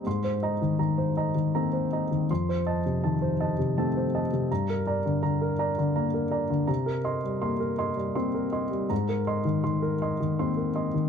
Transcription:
<<
  \new Staff \with { instrumentName = "Grand piano" } { \time 3/4 \key aes \lydian \tempo 4 = 81 c'''16 c''16 <ees'' bes''>16 ees16 bes''16 c''16 <ees'' bes''>16 ees16 bes''16 c''16 <ees'' bes''>16 ees16 | c'''16 c''16 <ees'' a''>16 c16 a''16 c''16 <ees'' a''>16 c16 a''16 c''16 <ees'' a''>16 c16 | bes''16 bes'16 <d'' bes''>16 d16 bes''16 bes'16 <d'' bes''>16 d16 bes''16 bes'16 <d'' bes''>16 d16 | bes''16 bes'16 <ees'' c'''>16 g16 c'''16 bes'16 <ees'' c'''>16 g16 c'''16 bes'16 <ees'' c'''>16 g16 |
bes''16 bes'16 <ees'' c'''>16 ees16 c'''16 bes'16 <ees'' c'''>16 ees16 c'''16 bes'16 <ees'' c'''>16 ees16 | }
  \new Staff \with { instrumentName = "Grand piano" } { \time 3/4 \key aes \lydian aes,4 ees4 <bes c'>4 | f,4 ees4 <a c'>4 | g,4 d4 bes4 | c4 bes4 <bes c'>4 |
aes,4 ees4 <bes c'>4 | }
>>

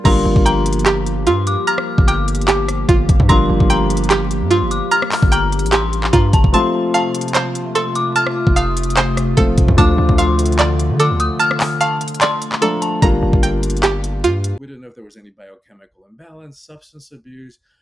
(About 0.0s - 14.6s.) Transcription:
<<
  \new Staff \with { instrumentName = "Synth bell" } { \time 4/4 \key g \minor \tempo 4 = 148 c'''4 bes''4 r4 c'''8 d'''8 | f'''4 d'''2 r4 | c'''4 bes''4 r4 c'''8 d'''8 | f'''4 bes''4 c'''4 bes''8 a''8 |
c'''4 a''4 r4 c'''8 d'''8 | f'''4 ees'''2 r4 | d'''4 c'''4 r4 d'''8 ees'''8 | f'''4 a''4 c'''4 bes''8 a''8 |
r1 | }
  \new Staff \with { instrumentName = "Synth pluck" } { \time 4/4 \key g \minor bes''4 g''4 g'4 f'4 | bes''4 g''4 g'4 f'4 | bes''4 g''4 g'4 f'4 | bes''4 g''4 g'4 f'4 |
a''4 f''4 c''4 a'4 | a''4 f''4 c''4 a'4 | a''4 f''4 d''4 a'4 | a''4 f''4 d''4 a'4 |
bes''4 g''4 g'4 f'4 | }
  \new Staff \with { instrumentName = "Grand piano" } { \time 4/4 \key g \minor <g bes d' f'>1~ | <g bes d' f'>1 | <g bes d' f'>1~ | <g bes d' f'>1 |
<f a c' f'>1~ | <f a c' f'>2. <f a c' f'>4 | <f a d' f'>1~ | <f a d' f'>2. <f a d' f'>4 |
<g bes d' f'>1 | }
  \new Staff \with { instrumentName = "Ambient pad" } { \time 4/4 \key g \minor << { <bes g'>1~ | <bes g'>1~ | <bes g'>1~ | <bes g'>1 |
<a f'>1~ | <a f'>1~ | <a f'>1~ | <a f'>1 |
r1 | } \\ { f1~ | f1~ | f1~ | f1 |
c1~ | c1 | d1~ | d1 |
r1 | } >> }
  \new Staff \with { instrumentName = "808-style bass" } { \clef bass \time 4/4 \key g \minor g,,8 g,,16 g,,2~ g,,16 g,8. r16 | r8. g,,2~ g,,16 g,,8 g,,16 g,16 | g,,8 g,,16 g,,2 g,8 g,,8 r16 | r8. g,,4 a,,4~ a,,16 g,8 g,,16 f,,16 |
r1 | r8. f,,2~ f,,16 f,,8 f,,16 f,16 | d,8 d,16 d,2 d8 d,8 r16 | r1 |
g,,8 g,,16 g,,2~ g,,16 g,8. r16 | }
  \new DrumStaff \with { instrumentName = "Drums" } \drummode { \time 4/4 <cymc hh bd>8. bd16 \tuplet 3/2 { hh16 r16 r16 hh16 hh16 hh16 } <hc hh>8 hh8 hh8 hh8 | hh16 ss8 bd16 \tuplet 3/2 { hh16 r16 r16 hh16 hh16 hh16 } <hc hh>8 <hh ss>8 <hh bd>8 <hh bd>16 bd16 | <hh bd>8. bd16 \tuplet 3/2 { hh16 r16 r16 hh16 hh16 hh16 } <hc hh>8 hh8 hh8 hh8 | hh16 ss16 <hc hho>16 bd16 \tuplet 3/2 { hh16 r16 r16 hh16 hh16 hh16 } <hc hh>8 hh16 hc16 <hh bd>8 <hh bd>16 bd16 |
hh4 \tuplet 3/2 { hh16 r16 r16 hh16 hh16 hh16 } <hc hh>8 hh8 hh8 hh8 | hh16 ss8 bd16 \tuplet 3/2 { hh16 r16 r16 hh16 hh16 hh16 } <hc hh>8 <hh ss>8 <hh bd>8 <hh bd>16 bd16 | <hh bd>8. bd16 \tuplet 3/2 { hh16 r16 r16 hh16 hh16 hh16 } <hc hh>8 hh8 hh8 hh8 | hh16 ss16 <hc hho>8 \tuplet 3/2 { hh16 r16 r16 hh16 hh16 hh16 } <hc hh>8 hh16 hc16 hh8 hh8 |
<hh bd>8. bd16 \tuplet 3/2 { hh16 r16 r16 hh16 hh16 hh16 } <hc hh>8 hh8 hh8 hh8 | }
>>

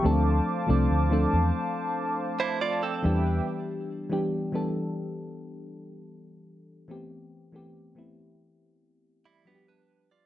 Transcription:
<<
  \new Staff \with { instrumentName = "Analog synth pad" } { \time 4/4 \key a \minor \tempo 4 = 70 << { d'''1 | r1 | r1 | } \\ { <c'' f'' a''>2.~ <c'' f'' a''>8 <b' e'' g''>8 | r1 | r1 | } >> }
  \new Staff \with { instrumentName = "Clean electric guitar" } { \time 4/4 \key a \minor r2 r8. <e' c''>16 <f' d''>16 <c' a'>8 r16 | r1 | r2 r8. <g e'>16 <b g'>16 <d' b'>8 <f' d''>16 | }
  \new Staff \with { instrumentName = "FM electric piano" } { \time 4/4 \key a \minor <f a c' d' a'>8 r16 <f a c' d' a'>8 <f a c' d' a'>4. r8. <e g b d' g'>8~ | <e g b d' g'>8 r16 <e g b d' g'>8 <e g b d' a'>4. r4 r16 | <e a b c' g'>8 r16 <e a b c' g'>8 <e a b c' e'>4. r16 <f g b d' fis' g'>8. r16 | }
  \new Staff \with { instrumentName = "Fingered electric bass" } { \clef bass \time 4/4 \key a \minor d,8 r16 c,16 d,8 e,16 r4. r16 e,8 | r1 | r1 | }
>>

